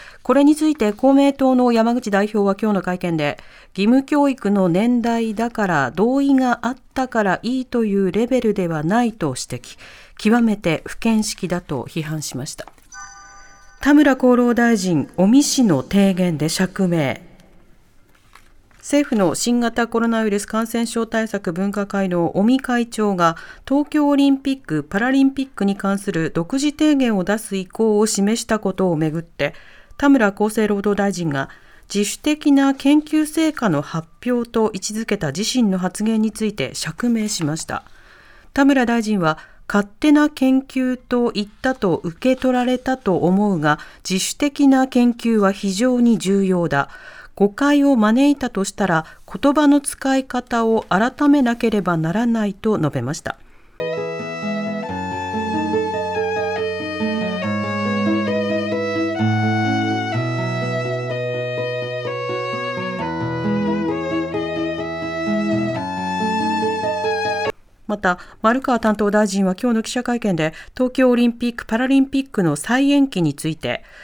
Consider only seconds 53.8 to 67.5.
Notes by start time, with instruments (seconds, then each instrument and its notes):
Already playing: nylon-string guitar E3 B4, violin D#5
53.92 violin E5
53.97 nylon-string guitar G#4
54.19 nylon-string guitar B3
54.42 nylon-string guitar G#3
54.67 nylon-string guitar B3
54.87 nylon-string guitar F#2, violin A5
55.11 nylon-string guitar F#3
55.33 nylon-string guitar A3
55.53 nylon-string guitar D#4
55.73 nylon-string guitar A4
55.94 nylon-string guitar D#5
56.14 nylon-string guitar A4, violin G#5
56.36 nylon-string guitar D#5
56.56 nylon-string guitar A4, violin D#5
56.80 nylon-string guitar D#4
57.00 nylon-string guitar A3
57.21 nylon-string guitar F#3
57.42 nylon-string guitar G#2, violin C#5
57.63 nylon-string guitar G#3
57.85 nylon-string guitar B3
58.06 nylon-string guitar E4
58.27 nylon-string guitar B4, violin D#5
58.50 nylon-string guitar E4
58.72 nylon-string guitar B4, violin E5
58.95 nylon-string guitar E4
59.18 nylon-string guitar A2, violin F#5
59.43 nylon-string guitar A3
59.65 nylon-string guitar C#4
59.90 nylon-string guitar F#4
60.12 nylon-string guitar B2, violin E5
60.38 nylon-string guitar F#3
60.62 nylon-string guitar B3
60.85 nylon-string guitar F#4
61.10 nylon-string guitar B4, violin D#5
61.34 nylon-string guitar F#4
61.58 nylon-string guitar B4
61.82 nylon-string guitar F#4
62.05 nylon-string guitar B4, violin C#5
62.29 nylon-string guitar F#4
62.53 nylon-string guitar B3
62.77 nylon-string guitar F#3
62.99 nylon-string guitar E2, violin B4
63.20 nylon-string guitar B2
63.44 nylon-string guitar G#3
63.67 nylon-string guitar E4
63.88 nylon-string guitar G#4, violin C#5
64.11 nylon-string guitar E4
64.34 nylon-string guitar G#4, violin D#5
64.56 nylon-string guitar E4
64.78 nylon-string guitar G#4, violin E5
65.02 nylon-string guitar E4
65.26 nylon-string guitar G#3
65.52 nylon-string guitar B2
65.74 nylon-string guitar F#2, violin A5
65.97 nylon-string guitar F#3
66.20 nylon-string guitar A3
66.40 nylon-string guitar D#4
66.62 nylon-string guitar A4
66.83 nylon-string guitar D#5
67.04 nylon-string guitar A4, violin G#5
67.25 nylon-string guitar D#5
67.44 nylon-string guitar A4, violin C#5